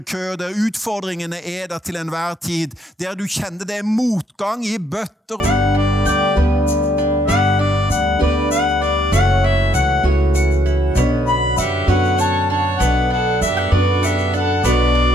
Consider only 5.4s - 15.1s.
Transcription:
Already playing: accordion D3
5.43 upright bass G1, steel-string acoustic guitar G2 D3 G3 B3 D4 G4, mandolin G3, accordion G3 B3 G4, harmonica F#5, shaker
5.75 mandolin D4, harmonica D5
6.05 upright bass D2, harmonica D5, mandolin G5, shaker
6.36 upright bass D2, steel-string acoustic guitar G2 D3 G3 B3 D4 G4, mandolin B4
6.68 shaker
6.83 shaker
6.98 mandolin D4, shaker
7.27 upright bass G1, steel-string acoustic guitar G2 D3 G3 B3 D4 G4, mandolin G3, accordion F#5, harmonica F#5, shaker
7.59 mandolin D4, harmonica D5
7.90 upright bass D2, harmonica F#5, shaker
8.19 upright bass D2, steel-string acoustic guitar G2 D3 G3 B3 D4 G4, mandolin B4, harmonica D5
8.51 harmonica F#5, shaker
8.68 shaker
8.82 mandolin D4, harmonica D5, shaker
9.11 upright bass F#1, steel-string acoustic guitar F#2 C#3 E3 A3 C#4 F#4, accordion E3 A3, mandolin A3, harmonica F#5, shaker
9.44 mandolin E4, harmonica E5
9.74 upright bass C#2, mandolin F#5, harmonica F#5, shaker
10.03 upright bass C#2, steel-string acoustic guitar F#2 C#3 E3 A3 C#4 F#4, mandolin C#5
10.35 mandolin F#5, shaker
10.51 shaker
10.66 mandolin E4, shaker
10.95 upright bass B1, steel-string acoustic guitar B2 C#4 D4, accordion D3 B3, mandolin B3, shaker
11.27 harmonica B5, shaker
11.57 upright bass F#2, fiddle G4, harmonica E5, mandolin F#5, shaker
11.87 upright bass F#2, steel-string acoustic guitar B2 F#3 C#4 D4 F#4, fiddle B4, mandolin C#5, harmonica F#5, shaker
12.04 shaker
12.18 fiddle C#5, mandolin F#5, harmonica A5, shaker
12.50 mandolin D4, fiddle C#5, harmonica A5
12.79 upright bass B1, steel-string acoustic guitar B2 B3 D4, accordion D3 B3 D4, mandolin B3, fiddle B4, harmonica F#5, shaker
13.10 mandolin D4, fiddle A4, harmonica F#5
13.41 upright bass F#2, fiddle G4, harmonica E5, mandolin E5, shaker
13.57 mandolin F#5
13.72 upright bass F#2, steel-string acoustic guitar B2 B3 D4, fiddle F#4, mandolin B4, harmonica D5
14.03 fiddle G4, harmonica E5, mandolin F#5, shaker
14.18 shaker
14.34 mandolin D4, fiddle A4, harmonica F#5, shaker
14.64 upright bass B1, steel-string acoustic guitar B2 F#3 B3 D4 F#4, mandolin B3, fiddle F#4, harmonica D5, shaker
14.95 mandolin D4

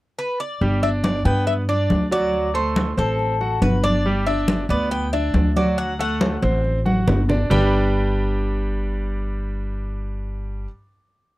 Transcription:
0.19 cuban tres B4
0.40 cuban tres D5
0.61 upright bass G1, grand piano G3 G4, high conga
0.83 grand piano D4 D5, cuban tres E5, high conga
1.04 cuban tres D5, high conga
1.25 upright bass G2, grand piano B3 B4, cuban tres G5, high conga
1.47 cuban tres E5, high conga
1.69 grand piano D4 D5, cuban tres D5, high conga
1.90 upright bass D2, high conga
2.11 grand piano F#3 F#4, cuban tres D5
2.33 high conga
2.54 grand piano A3 A4, cuban tres C5, high conga
2.76 high conga
2.97 upright bass A1, grand piano C4 C5, cuban tres A4, high conga
3.19 high conga
3.41 grand piano F#4 F#5, high conga
3.62 upright bass G1, cuban tres B4, high conga
3.84 grand piano D4 D5, cuban tres D5, high conga
4.05 grand piano G3 G4, high conga
4.27 grand piano D4 D5, cuban tres E5, high conga
4.48 high conga
4.69 upright bass D2, grand piano B3 B4, cuban tres D5, high conga
4.91 cuban tres G5, high conga
5.13 grand piano D4 D5, cuban tres E5, high conga
5.34 upright bass D2, high conga
5.56 grand piano F#3 F#4, cuban tres D5, high conga
5.78 cuban tres F#5, high conga
5.99 grand piano A3 A4, cuban tres F#5, high conga
6.21 high conga
6.42 upright bass A1, grand piano C4 C5, high conga
6.64 high conga
6.85 grand piano F#4 F#5, high conga
7.08 upright bass G1, low conga
7.29 grand piano D4 D5, low conga
7.50 upright bass G1, grand piano G3 D4 G4 B4 D5 G5, cuban tres B5, low conga

